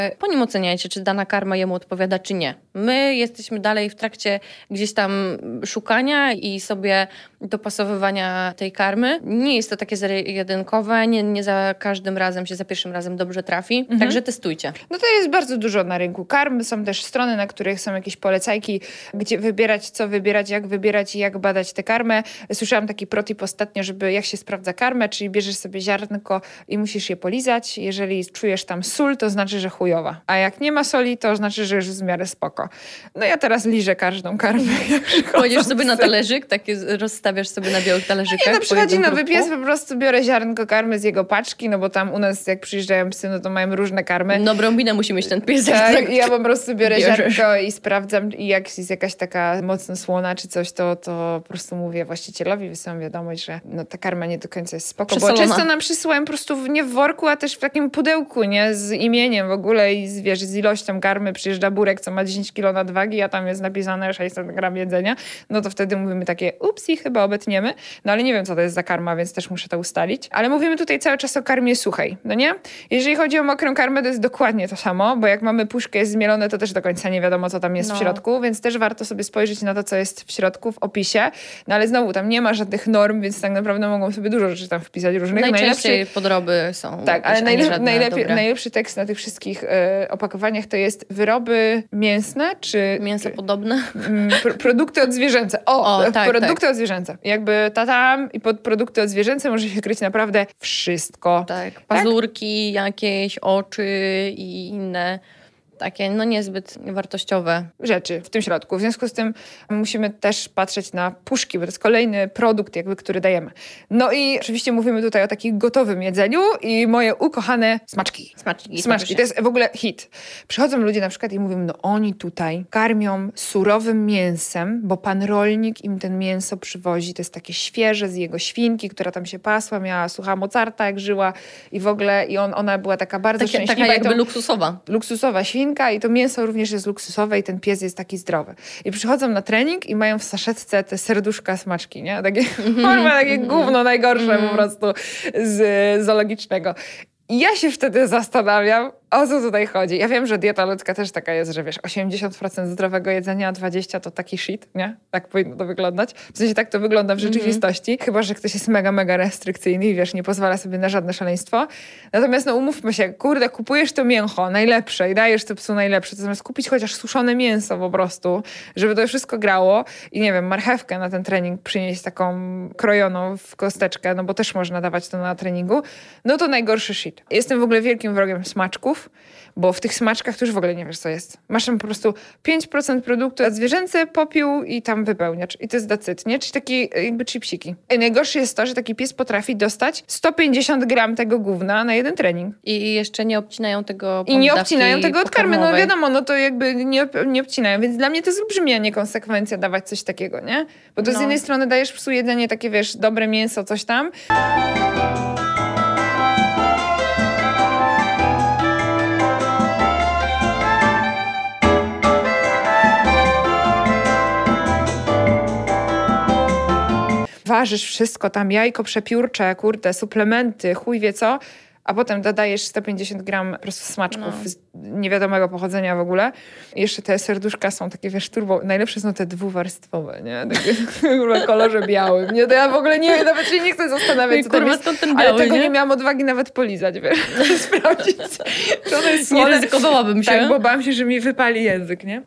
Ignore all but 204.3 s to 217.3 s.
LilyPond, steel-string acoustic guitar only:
\new Staff \with { instrumentName = "Steel-string acoustic guitar" } { \time 4/4 \key a \minor \tempo 4 = 148 <e g c' e'>8 <g c' e'>4 <g c' e'>8 r4 <d gis b e'>4 | <e g c' e'>8 <g c' e'>4 <g c' e'>8 r4 <d a c' f'>4 | <e g c' e'>8 <g c' e'>4 <g c' e'>8 r4 <d gis b e'>4 | <e g c' e'>8 <g c' e'>4 <g c' e'>8 r4 <d a c' f'>4 |
<g a c'>8 r4. <b d' e'>8 r8 <b d' e'>8 r8 | <e g c' e'>4 <e g c' e'>8 <g c' e'>8 r8 <a c' f'>8 <d a c' f'>4 | <e g c' e'>4 <e g c' e'>8 <g c' e'>8 r8 <d gis b e'>8 <d gis b e'>4 | <e g c' e'>4 <e g c' e'>8 <g c' e'>8 r8 <a c' f'>8 <d a c' f'>4 | }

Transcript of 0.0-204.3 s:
po nim oceniajcie, czy dana karma jemu odpowiada, czy nie. My jesteśmy dalej w trakcie gdzieś tam szukania i sobie dopasowywania tej karmy. Nie jest to takie zero-jedynkowe, nie, nie za każdym razem się za pierwszym razem dobrze trafi, Mhm. także testujcie. No to jest bardzo dużo na rynku karm. Są też strony, na których są jakieś polecajki, gdzie wybierać, co wybierać, jak wybierać i jak badać tę karmę. Słyszałam taki protip ostatnio, żeby jak się sprawdza karmę, czyli bierzesz sobie ziarnko i musisz je polizać. Jeżeli czujesz tam sól, to znaczy, że chujowa. A jak nie ma soli, to znaczy, że już w miarę spoko. No ja teraz liżę każdą karmę. Kładziesz sobie na talerzyk, takie rozstawiasz sobie na białych talerzykach. Nie, no przychodzi nowy pies, po prostu biorę ziarnko karmy z jego paczki, no bo tam u nas jak przyjeżdżają psy, no to mają różne karmy. No brąbinę musi mieć ten pies. Tak, tak ja po prostu biorę bierzesz. ziarnko i sprawdzam i jak jest jakaś taka mocno słona czy coś, to, to po prostu mówię właścicielowi, wysyłam wiadomość, że no, ta karma nie do końca jest spoko, bo często nam przysyłają po prostu w, nie w worku, a też w takim pudełku, nie? Z imieniem w ogóle i z, wiesz, z ilością karmy przyjeżdża burek, co ma 10 kilo nadwagi, a tam jest napisane 600 gram jedzenia, no to wtedy mówimy takie upsi, chyba obetniemy, no ale nie wiem, co to jest za karma, więc też muszę to ustalić. Ale mówimy tutaj cały czas o karmie suchej, no nie? Jeżeli chodzi o mokrą karmę, to jest dokładnie to samo, bo jak mamy puszkę jest zmielone, to też do końca nie wiadomo, co tam jest w No. środku, więc też warto sobie spojrzeć na to, co jest w środku, w opisie. No ale znowu, tam nie ma żadnych norm, więc tak naprawdę mogą sobie dużo rzeczy tam wpisać różnych. Najczęściej podroby są. Tak, ale najlep- najlepiej, dobre. najlepszy tekst na tych wszystkich e, opakowaniach to jest wyroby mięsne, czy Mięso podobne. mm, pro, produkty odzwierzęce. O, O, tak, produkty tak. odzwierzęce. Jakby tatam i pod produkty odzwierzęce może się kryć naprawdę wszystko. Tak, pazurki jakieś, oczy i inne takie, no niezbyt wartościowe. rzeczy w tym środku. W związku z tym musimy też patrzeć na puszki, bo to jest kolejny produkt, jakby, który dajemy. No i oczywiście mówimy tutaj o takim gotowym jedzeniu i moje ukochane smaczki. Smaczki. Smaczki, to jest w ogóle hit. Przychodzą ludzie na przykład i mówią, no oni tutaj karmią surowym mięsem, bo pan rolnik im ten mięso przywozi, to jest takie świeże z jego świnki, która tam się pasła, miała sucha mocarta jak żyła i w ogóle, i on, ona była taka bardzo Takie, szczęśliwa. taka jakby to- luksusowa. luksusowa świnka i to mięso również jest luksusowe i ten pies jest taki zdrowy. I przychodzą na trening i mają w saszetce te serduszka smaczki, nie? Takie, on ma takie gówno najgorsze po prostu z zoologicznego. I ja się wtedy zastanawiam, o co tutaj chodzi. Ja wiem, że dieta ludzka też taka jest, że wiesz, 80% zdrowego jedzenia, a 20% to taki shit, nie? Tak powinno to wyglądać. W sensie tak to wygląda w rzeczywistości. Chyba, że ktoś jest mega, mega restrykcyjny i wiesz, nie pozwala sobie na żadne szaleństwo. Natomiast no umówmy się, kurde, kupujesz to mięcho najlepsze i dajesz to psu najlepsze, to zamiast kupić chociaż suszone mięso po prostu, żeby to wszystko grało i nie wiem, marchewkę na ten trening przynieść taką krojoną w kosteczkę, no bo też można dawać to na treningu, no to najgorszy shit. Jestem w ogóle wielkim wrogiem smaczków, bo w tych smaczkach to już w ogóle nie wiesz, co jest. Masz tam po prostu 5% produktu zwierzęce, popiół i tam wypełniacz. I to jest dacyt, nie? Czyli takie e, jakby chipsiki. I najgorsze jest to, że taki pies potrafi dostać 150 gram tego gówna na jeden trening. I jeszcze nie obcinają tego I nie obcinają tego od karmy. No wiadomo, no to jakby nie, nie obcinają. Więc dla mnie to jest olbrzymia niekonsekwencja dawać coś takiego, nie? Bo to z No. jednej strony dajesz psu jedzenie takie, wiesz, dobre mięso, coś tam,